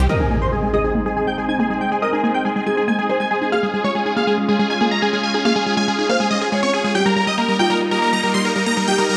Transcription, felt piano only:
0.09 0.65 A#4 medium
0.74 1.29 G#4 medium
2.02 2.58 A#4 medium
2.66 3.07 G#4 medium
3.09 3.50 C5 medium
3.52 4.08 G#4 medium
4.17 4.72 G#4 medium
5.45 6.01 G#4 medium
6.09 6.50 C5 medium
6.52 6.93 C#5 medium
6.95 7.51 G4 medium
7.59 8.15 F4 medium
8.88 9.16 G4 medium

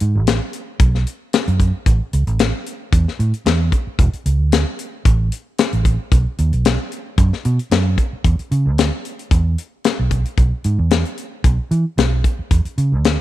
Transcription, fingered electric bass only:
0.01 0.17 G#2 medium
0.15 0.38 A1 medium
0.80 1.03 B1 medium
1.48 1.71 F#2 medium
1.86 1.99 A1 medium
2.13 2.26 C#2 medium
2.27 2.50 A1 medium
2.93 3.05 E2 loud
3.19 3.32 A2 loud
3.46 3.69 E2 loud
3.87 muted fingered electric bass stroke soft
3.99 4.11 E1 loud
4.14 muted fingered electric bass stroke soft
4.26 4.40 C#2 medium
4.40 4.63 D2 medium
5.06 5.29 A1 medium
5.73 5.96 A1 loud
6.12 6.24 B1 loud
6.39 6.51 D#2 medium
6.53 6.76 B1 medium
7.18 7.31 F#2 loud
7.45 7.58 B2 loud
7.71 7.95 F#2 loud
8.13 muted fingered electric bass stroke soft
8.25 8.37 E2 medium
8.39 muted fingered electric bass stroke soft
8.51 8.67 C#3 medium
8.66 8.89 D2 medium
9.31 9.55 E2 medium
9.99 10.23 B1 medium
10.38 10.51 B1 medium
10.65 10.77 G#2 medium
10.79 11.02 E2 medium
11.44 11.57 B1 loud
11.71 11.84 E3 medium
11.97 12.21 B1 loud
12.39 muted fingered electric bass stroke soft
12.51 12.64 E2 medium
12.65 muted fingered electric bass stroke soft
12.78 12.94 C#3 medium
12.92 13.16 D2 medium

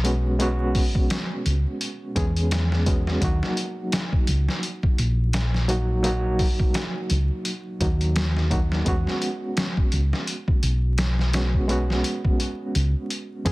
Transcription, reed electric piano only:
0.04 0.36 G#3 loud
0.04 0.36 B3 medium
0.04 0.37 C#4 medium
0.04 0.37 F#4 loud
0.39 2.12 G#3 medium
0.39 2.13 B3 medium
0.39 2.13 C#4 medium
0.39 2.14 F#4 loud
2.16 2.83 G#3 medium
2.16 2.83 B3 medium
2.16 2.83 C#4 medium
2.16 2.84 G#4 loud
2.86 3.18 G#3 medium
2.86 3.18 B3 medium
2.86 3.19 C#4 medium
2.86 3.19 F#4 medium
3.21 5.65 F#3 medium
3.21 5.65 A#3 medium
3.21 5.66 D#4 medium
3.21 5.67 F#4 loud
5.68 6.00 F#3 loud
5.68 6.01 A#3 medium
5.68 6.01 D#4 medium
5.68 6.01 F#4 loud
6.03 7.76 F#3 medium
6.03 7.77 A#3 medium
6.03 7.78 D#4 medium
6.03 7.78 F#4 loud
7.81 8.48 F#3 medium
7.81 8.48 A#3 medium
7.81 8.48 D#4 medium
7.81 8.49 F#4 medium
8.51 8.83 F#3 medium
8.51 8.83 A#3 medium
8.51 8.83 D#4 medium
8.51 8.84 F#4 medium
8.85 11.29 G#3 medium
8.85 11.30 B3 medium
8.85 11.31 C#4 medium
8.85 11.31 F#4 loud
11.33 11.65 G#3 medium
11.33 11.66 B3 medium
11.33 11.66 C#4 medium
11.33 11.66 F#4 loud
11.68 13.41 G#3 medium
11.68 13.42 B3 medium
11.68 13.43 C#4 medium
11.68 13.43 F#4 medium
13.45 13.51 G#3 medium
13.45 13.51 B3 medium
13.45 13.51 C#4 medium
13.45 13.51 G#4 loud

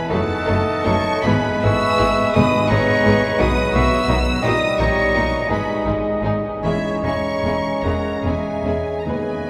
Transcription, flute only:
0.09 0.86 F#5 loud
0.85 1.27 A5 loud
1.25 1.66 G#5 loud
1.64 2.34 C#6 loud
2.35 2.70 B5 loud
2.69 3.40 A#5 loud
3.38 3.71 B5 loud
3.71 4.17 C#6 loud
4.41 4.76 A#5 loud
4.78 5.49 A#5 loud
5.48 5.84 G#5 medium
6.64 7.05 C#5 medium
7.04 7.86 A#5 medium
7.84 8.25 F#5 medium
8.24 9.07 E5 medium
9.08 9.49 D#5 medium

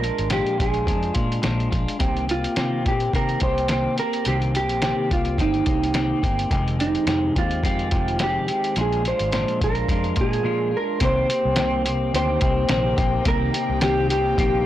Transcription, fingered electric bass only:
0.00 0.10 A#1 medium
0.19 0.41 G#1 medium
0.60 0.88 A#1 medium
0.87 1.10 F2 medium
1.16 1.38 A#2 medium
1.44 1.67 A#1 medium
1.73 1.85 A#1 medium
2.00 2.45 C2 medium
2.57 2.80 C3 medium
2.86 3.08 A#2 medium
3.14 3.36 C3 medium
3.42 3.86 C2 medium
4.26 4.70 C2 medium
4.70 4.92 A#1 medium
5.11 5.40 C2 medium
5.38 5.61 G1 medium
5.67 6.12 C2 loud
6.23 6.46 G1 medium
6.51 6.96 F1 medium
7.07 7.29 F2 medium
7.37 7.64 D#2 medium
7.64 7.94 F2 loud
7.92 8.37 F1 medium
8.77 9.12 A#1 medium
9.20 9.43 G#1 medium
9.62 9.84 A#1 medium
9.89 10.11 F2 medium
10.17 10.40 A#2 loud
11.01 11.24 C2 medium
11.45 12.11 C2 medium
12.14 12.36 D2 loud
12.42 12.64 C2 loud
12.70 12.92 A#1 medium
12.98 13.21 A#1 medium
13.26 13.48 C2 loud
13.70 14.35 C2 loud
14.38 14.61 A#1 medium

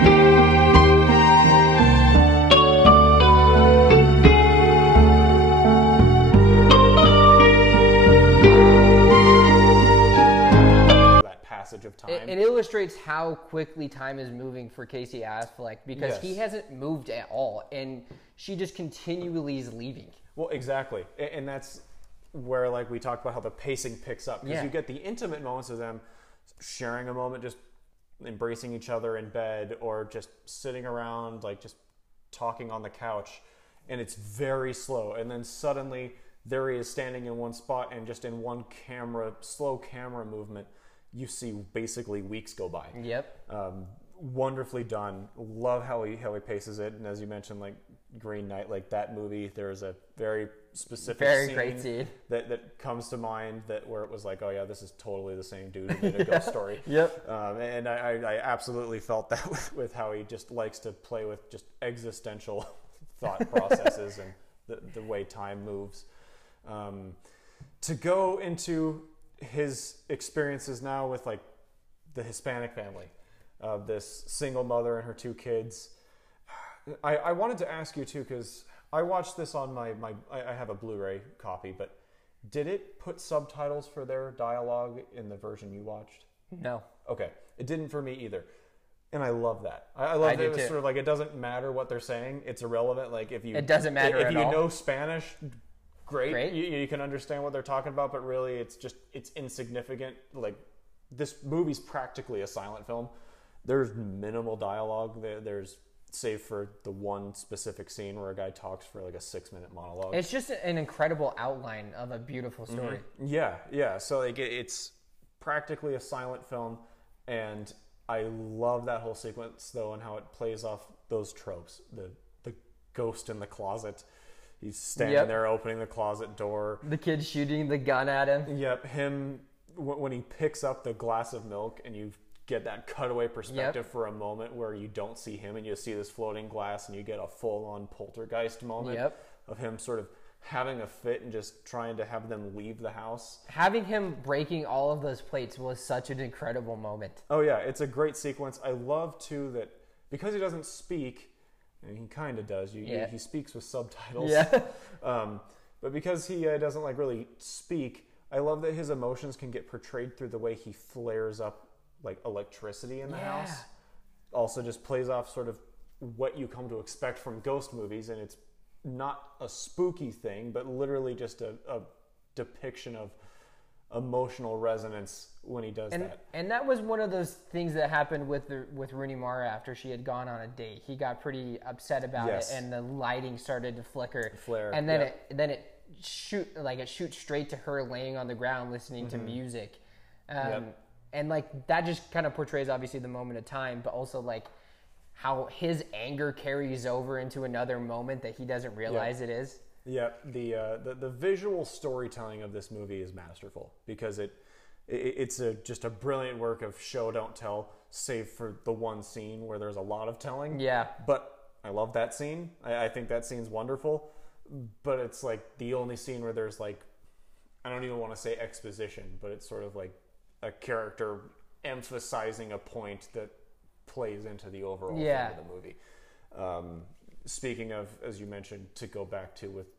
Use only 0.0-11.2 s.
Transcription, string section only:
0.00 2.10 C5 medium
0.00 2.09 G5 medium
2.15 6.30 A3 medium
2.15 6.30 F#5 medium
6.35 10.48 A#4 medium
6.35 10.48 A#5 medium
10.51 11.21 C5 medium
10.51 11.21 G#5 medium

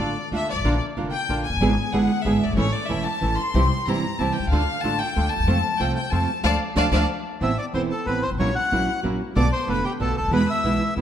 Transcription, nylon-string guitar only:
0.00 0.17 D3 medium
0.00 0.17 A3 medium
0.00 0.17 D4 medium
0.00 0.17 F4 medium
0.32 0.49 D3 soft
0.32 0.49 A3 soft
0.32 0.50 D4 medium
0.32 0.50 F4 medium
0.65 0.74 D3 medium
0.65 0.74 A#3 medium
0.65 0.74 D4 medium
0.65 0.74 F4 medium
0.97 1.14 D3 medium
0.97 1.14 A#3 medium
0.97 1.14 D4 medium
0.97 1.14 F4 medium
1.29 1.46 D3 medium
1.29 1.46 A#3 medium
1.29 1.46 D4 medium
1.29 1.46 F4 medium
1.61 1.70 D3 medium
1.61 1.70 G#3 medium
1.61 1.70 B3 medium
1.61 1.70 E4 medium
1.61 1.71 G#4 medium
1.92 2.09 D3 medium
1.92 2.10 G#3 medium
1.92 2.10 B3 medium
1.92 2.10 E4 medium
1.92 2.10 G#4 medium
2.25 2.42 D3 medium
2.25 2.42 G#3 medium
2.25 2.42 B3 medium
2.25 2.42 E4 medium
2.25 2.42 G#4 medium
2.57 2.66 E3 medium
2.57 2.66 A3 medium
2.57 2.66 C#4 medium
2.57 2.67 E4 medium
2.89 3.06 E3 medium
2.89 3.06 A3 medium
2.89 3.06 C#4 medium
2.89 3.07 E4 medium
3.21 3.39 E3 medium
3.21 3.39 A3 medium
3.21 3.39 C#4 soft
3.21 3.39 E4 medium
3.55 3.64 C3 medium
3.55 3.64 E3 medium
3.55 3.64 G3 medium
3.55 3.64 C4 medium
3.55 3.64 E4 medium
3.87 4.04 C3 medium
3.87 4.04 E3 medium
3.87 4.05 G3 medium
3.87 4.04 C4 medium
3.87 4.05 E4 medium
4.19 4.36 C3 medium
4.19 4.36 E3 medium
4.19 4.37 G3 medium
4.19 4.37 C4 medium
4.19 4.37 E4 medium
4.52 4.61 D3 medium
4.52 4.61 A3 medium
4.52 4.61 D4 medium
4.52 4.61 F4 medium
4.84 5.01 D3 medium
4.84 5.01 A3 medium
4.84 5.01 D4 medium
4.84 5.01 F4 medium
5.16 5.33 D3 medium
5.16 5.33 A3 medium
5.16 5.33 D4 medium
5.16 5.33 F4 medium
5.47 5.56 C3 medium
5.47 5.57 F3 medium
5.47 5.57 A3 loud
5.47 5.57 C4 medium
5.47 5.57 F4 medium
5.79 5.97 C3 medium
5.79 5.97 F3 medium
5.79 5.97 A3 medium
5.79 5.97 C4 medium
5.79 5.97 F4 medium
6.12 6.29 C3 medium
6.12 6.29 F3 medium
6.12 6.29 A3 medium
6.12 6.29 C4 medium
6.12 6.29 F4 medium
6.44 6.54 F3 medium
6.44 6.54 A3 loud
6.44 6.54 D4 medium
6.76 6.87 F3 medium
6.76 6.86 A3 medium
6.76 6.86 D4 medium
6.92 7.03 F3 medium
6.92 7.03 A3 medium
6.92 7.03 D4 medium
7.41 7.51 E3 medium
7.41 7.51 B3 medium
7.41 7.51 C4 medium
7.41 7.51 E4 medium
7.74 7.91 E3 medium
7.74 7.92 B3 medium
7.74 7.91 C4 medium
7.74 7.92 E4 medium
8.07 8.24 E3 medium
8.07 8.24 B3 medium
8.07 8.24 C4 medium
8.07 8.25 E4 soft
8.40 8.49 F#3 medium
8.40 8.49 A#3 medium
8.40 8.49 C#4 medium
8.40 8.49 E4 medium
8.72 8.89 F#3 medium
8.72 8.89 A#3 medium
8.72 8.89 C#4 medium
8.72 8.89 E4 medium
9.03 9.20 F#3 medium
9.03 9.21 A#3 medium
9.03 9.21 C#4 medium
9.03 9.21 E4 medium
9.35 9.44 B2 medium
9.35 9.45 D3 medium
9.35 9.45 A3 medium
9.35 9.45 B3 medium
9.35 9.45 F4 medium
9.68 9.84 B2 medium
9.68 9.85 D3 medium
9.68 9.85 A3 medium
9.68 9.85 B3 medium
9.68 9.85 F4 medium
10.00 10.17 B2 soft
10.00 10.17 D3 medium
10.00 10.17 A3 medium
10.00 10.17 B3 medium
10.00 10.17 F4 medium
10.32 10.41 B2 medium
10.32 10.41 E3 medium
10.32 10.41 G#3 medium
10.32 10.41 B3 medium
10.32 10.41 E4 medium
10.64 10.81 B2 medium
10.64 10.81 E3 medium
10.64 10.81 G#3 medium
10.64 10.82 B3 medium
10.64 10.82 E4 medium
10.97 11.01 B2 soft
10.97 11.01 E3 soft
10.97 11.01 G#3 soft
10.97 11.01 B3 medium
10.97 11.01 E4 medium

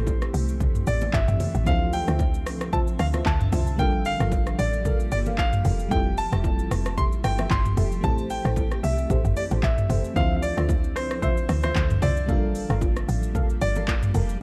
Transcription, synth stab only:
1.66 2.04 F4 loud
1.66 2.04 C5 medium
1.66 2.04 E5 loud
2.08 2.16 F4 medium
2.08 2.17 C5 medium
2.08 2.17 E5 medium
2.73 2.83 F4 loud
2.73 2.84 C5 medium
2.73 2.84 E5 loud
3.14 3.23 F4 medium
3.14 3.23 C5 medium
3.14 3.23 E5 medium
3.52 3.63 F4 medium
3.52 3.63 C5 medium
3.52 3.63 E5 medium
3.79 4.17 A4 loud
3.79 4.17 A#4 medium
3.79 4.17 F5 loud
4.20 4.29 A4 medium
4.20 4.29 A#4 medium
4.20 4.29 F5 medium
4.85 4.96 A4 loud
4.85 4.96 A#4 medium
4.85 4.96 F5 loud
5.26 5.35 A4 medium
5.26 5.35 A#4 medium
5.26 5.35 F5 medium
5.65 5.76 A4 medium
5.65 5.76 A#4 medium
5.65 5.76 F5 medium
5.91 6.29 G4 loud
5.91 6.29 A4 medium
5.91 6.29 E5 loud
6.32 6.41 G4 medium
6.32 6.41 A4 medium
6.32 6.42 E5 medium
6.97 7.08 G4 loud
6.97 7.08 A4 medium
6.97 7.09 E5 loud
7.39 7.47 G4 medium
7.39 7.48 A4 medium
7.39 7.48 E5 medium
7.77 7.88 G4 medium
7.77 7.88 A4 medium
7.77 7.88 E5 medium
8.04 8.41 G4 medium
8.04 8.41 A4 medium
8.04 8.42 C5 loud
8.45 8.54 G4 medium
8.45 8.54 A4 medium
8.45 8.54 C5 medium
9.10 9.21 G4 loud
9.10 9.21 A4 medium
9.10 9.21 C5 loud
9.51 9.60 G4 medium
9.51 9.60 A4 medium
9.51 9.60 C5 medium
9.89 10.00 G4 medium
9.89 10.00 A4 medium
9.89 10.01 C5 medium
10.16 10.54 F4 medium
10.16 10.54 C5 medium
10.16 10.54 E5 loud
10.57 10.66 F4 medium
10.57 10.66 C5 medium
10.57 10.66 E5 medium
11.22 11.33 F4 loud
11.22 11.33 C5 medium
11.22 11.33 E5 loud
11.63 11.72 F4 medium
11.63 11.72 C5 medium
11.63 11.73 E5 medium
12.02 12.13 F4 medium
12.02 12.13 C5 medium
12.02 12.13 E5 medium
12.28 12.66 A4 loud
12.28 12.66 A#4 medium
12.28 12.66 F5 loud
12.70 12.79 A4 medium
12.70 12.79 A#4 medium
12.70 12.79 F5 medium
13.35 13.45 A4 medium
13.35 13.46 A#4 medium
13.35 13.46 F5 loud
13.76 13.85 A4 medium
13.76 13.85 A#4 medium
13.76 13.85 F5 medium
14.14 14.25 A4 medium
14.14 14.25 A#4 medium
14.14 14.25 F5 medium

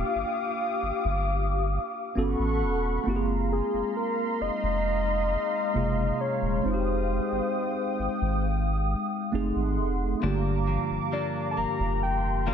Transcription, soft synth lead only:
0.00 1.95 F5 loud
3.52 3.93 G#4 loud
3.97 4.43 A#4 loud
4.42 6.22 D#5 loud
6.21 6.67 C#5 loud
6.65 8.44 C5 loud
11.13 11.48 D5 loud
11.51 11.60 A5 medium
11.58 12.02 A#5 loud
12.03 12.44 G5 loud
12.48 12.54 F5 loud

